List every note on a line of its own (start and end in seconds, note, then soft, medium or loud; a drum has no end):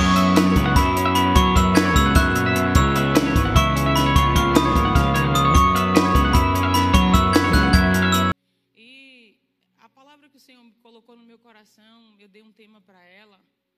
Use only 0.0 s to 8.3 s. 0.00 0.52 F#2 medium
0.00 1.33 F#2 medium
0.00 0.35 F#3 medium
0.00 0.15 B3 medium
0.00 0.97 C#4 medium
0.00 0.77 E4 medium
0.00 0.15 C#5 medium
0.00 0.79 C#6 loud
0.16 0.57 B3 medium
0.16 0.36 E5 medium
0.16 closed hi-hat medium
0.36 1.33 F#3 medium
0.36 0.46 B4 medium
0.36 snare loud
0.36 closed hi-hat loud
0.46 0.66 C#5 medium
0.56 0.75 C#2 medium
0.56 1.15 B3 medium
0.56 kick medium
0.56 closed hi-hat medium
0.66 0.76 F#5 medium
0.76 1.32 F#2 medium
0.76 2.76 E4 medium
0.76 0.96 E5 medium
0.76 1.14 B5 medium
0.76 kick medium
0.76 snare soft
0.76 closed hi-hat medium
0.96 1.60 C#4 medium
0.96 1.05 C#5 medium
0.96 closed hi-hat medium
1.06 1.25 E5 medium
1.15 1.57 B3 medium
1.15 1.36 B5 medium
1.15 closed hi-hat medium
1.25 1.34 C#5 medium
1.35 2.15 F#2 medium
1.35 1.55 F#3 medium
1.35 1.56 C#5 medium
1.35 1.55 C#6 medium
1.35 kick loud
1.35 closed hi-hat medium
1.56 1.96 F#2 medium
1.56 1.96 B3 medium
1.56 1.76 E5 medium
1.56 1.77 E6 medium
1.56 kick medium
1.56 closed hi-hat medium
1.75 2.73 F#3 medium
1.75 1.85 B4 medium
1.75 1.96 G#6 loud
1.75 snare loud
1.75 closed hi-hat medium
1.85 2.05 C#5 medium
1.96 2.14 C#2 medium
1.96 2.79 B3 medium
1.96 2.16 E6 loud
1.96 kick medium
1.96 closed hi-hat medium
2.06 2.15 F#5 medium
2.15 2.77 F#2 medium
2.15 2.35 G#2 medium
2.15 2.36 E5 medium
2.15 2.58 F#6 loud
2.15 kick loud
2.15 snare soft
2.15 closed hi-hat medium
2.35 2.56 A#2 medium
2.35 2.46 C#5 medium
2.35 closed hi-hat medium
2.46 2.67 E5 medium
2.55 2.75 B2 medium
2.55 closed hi-hat medium
2.67 2.75 C#5 medium
2.75 3.32 C#2 medium
2.75 3.16 C#3 medium
2.75 2.96 C#5 medium
2.75 3.52 E6 loud
2.75 kick loud
2.75 closed hi-hat medium
2.96 3.36 B3 medium
2.96 3.16 E5 medium
2.96 closed hi-hat medium
3.15 4.15 E3 medium
3.15 3.25 B4 medium
3.15 snare loud
3.15 closed hi-hat medium
3.26 3.45 C#5 medium
3.35 3.54 G#1 medium
3.35 3.96 B3 medium
3.35 kick medium
3.35 closed hi-hat medium
3.45 3.55 F#5 medium
3.56 4.12 C#2 medium
3.56 4.15 E4 medium
3.56 3.76 E5 medium
3.56 3.97 C#6 medium
3.56 kick loud
3.56 closed hi-hat medium
3.76 4.18 C#4 medium
3.76 3.85 C#5 medium
3.76 closed hi-hat medium
3.86 4.06 E5 medium
3.96 4.17 B3 medium
3.96 4.16 B5 medium
3.96 snare soft
3.96 closed hi-hat medium
4.06 4.15 C#5 medium
4.16 4.34 C#2 medium
4.16 4.56 C#3 medium
4.16 4.54 F3 medium
4.16 4.36 A#3 medium
4.16 5.75 B3 medium
4.16 5.54 F4 medium
4.16 4.36 C#5 medium
4.16 4.35 C#6 medium
4.16 kick loud
4.16 closed hi-hat medium
4.36 4.76 C#2 medium
4.36 4.75 A#3 medium
4.36 4.55 F5 medium
4.36 4.45 C#6 medium
4.36 kick medium
4.36 closed hi-hat medium
4.55 5.33 F3 medium
4.55 4.65 B4 medium
4.55 5.11 D#6 medium
4.55 snare loud
4.55 closed hi-hat medium
4.65 4.85 C#5 medium
4.76 4.94 G#1 medium
4.76 5.53 A#3 medium
4.76 kick medium
4.76 closed hi-hat medium
4.85 4.95 F#5 medium
4.95 5.55 C#2 medium
4.95 5.14 C#3 medium
4.95 5.14 F5 medium
4.95 kick loud
4.95 snare soft
4.95 closed hi-hat medium
5.14 5.35 D#3 medium
5.14 5.24 C#5 medium
5.14 closed hi-hat medium
5.24 5.44 F5 medium
5.34 5.54 F3 medium
5.34 5.55 D#6 loud
5.34 closed hi-hat medium
5.45 5.54 C#5 medium
5.54 6.91 F#2 medium
5.54 6.11 F#2 loud
5.54 5.75 C#5 medium
5.54 6.37 C#6 medium
5.54 kick loud
5.54 closed hi-hat medium
5.75 6.14 B3 medium
5.75 5.95 E5 medium
5.75 closed hi-hat medium
5.94 6.92 F#3 medium
5.94 6.05 B4 medium
5.94 snare loud
5.94 closed hi-hat medium
6.05 6.24 C#5 medium
6.15 6.33 C#2 medium
6.15 6.75 B3 medium
6.15 kick medium
6.15 closed hi-hat medium
6.25 6.34 F#5 medium
6.33 6.91 F#2 medium
6.33 7.75 E4 medium
6.33 6.54 E5 medium
6.33 6.73 B5 medium
6.33 kick loud
6.33 closed hi-hat medium
6.54 7.17 C#4 medium
6.54 6.63 C#5 medium
6.54 closed hi-hat medium
6.63 6.84 E5 medium
6.74 7.14 B3 medium
6.74 6.93 B5 medium
6.74 snare soft
6.74 closed hi-hat medium
6.84 6.92 C#5 medium
6.93 8.31 F#2 medium
6.93 7.13 F#3 medium
6.93 7.13 C#5 medium
6.93 7.15 C#6 medium
6.93 kick loud
6.93 closed hi-hat medium
7.13 7.54 F#2 loud
7.13 7.54 B3 medium
7.13 7.34 E5 medium
7.13 7.34 E6 medium
7.13 kick medium
7.13 closed hi-hat medium
7.33 8.30 F#3 medium
7.33 7.44 B4 medium
7.33 7.54 G#6 medium
7.33 snare loud
7.33 closed hi-hat medium
7.44 7.63 C#5 medium
7.53 7.72 C#2 loud
7.53 8.14 B3 medium
7.53 7.74 F#6 loud
7.53 kick medium
7.53 snare soft
7.53 closed hi-hat medium
7.63 7.73 F#5 medium
7.73 8.32 F#2 loud
7.73 8.32 E4 medium
7.73 7.93 E5 medium
7.73 8.14 G#6 medium
7.73 kick loud
7.73 closed hi-hat medium
7.93 8.32 C#4 medium
7.93 8.02 C#5 medium
7.93 closed hi-hat medium
8.02 8.23 E5 medium
8.12 8.32 B3 medium
8.12 8.32 E6 loud
8.12 closed hi-hat medium
8.23 8.31 C#5 medium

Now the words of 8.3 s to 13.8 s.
E a palavra que o Senhor colocou no meu coração, eu dei um tema para ela.